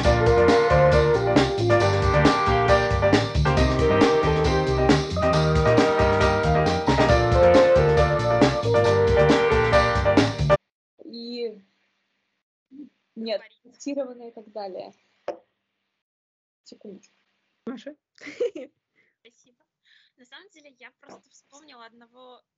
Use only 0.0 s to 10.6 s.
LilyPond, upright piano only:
<<
  \new Staff \with { instrumentName = "Upright piano" } { \time 4/4 \key bes \major \tempo 4 = 136 << { g''8 r2. r8 | r1 | r1 | r2 r8 f''8 g''8 bes''8 |
r1 | r1 | } \\ { <bes f' d''>8 r16 <bes f' d''>8 r16 <bes f' d''>16 r16 <bes f' d''>8 r16 <bes f' d''>8. r16 <bes f' d''>16 | <bes g' d''>8 r16 <bes g' d''>8 r16 <bes g' f''>16 r16 <bes g' d''>8 r16 <bes g' d''>8. r16 <bes g' c''>16 | <c' g' ees''>8 r16 <c' g' ees''>8 r16 <c' g' ees''>16 r16 <c' g' c''>8 r16 <c' g' ees''>8. r16 <c' g' ees''>16 | <bes g' ees''>8 r16 <bes g' ees''>8 r16 <bes g' ees''>16 r16 <bes g' ees''>8 r16 <bes g' ees''>8. r16 <bes g' ees''>16 |
<bes f' d''>8 r16 <bes f' bes'>8 r16 <bes f' g'>16 r16 <bes f' d''>8 r16 <bes f' d''>8. r16 <bes f' d''>16 | <bes g' d''>8 r16 <bes g' d''>8 r16 <bes g' a'>16 r16 <bes g' d''>8 r16 <bes g' d''>8. r16 <bes g' d''>16 | } >> }
  \new Staff \with { instrumentName = "Upright piano" } { \clef bass \time 4/4 \key bes \major bes,4. r2 r8 | g,4. r2 r8 | c4. r2 r8 | ees4. r2 r8 |
bes,4. r2 r8 | g,4. r2 r8 | }
>>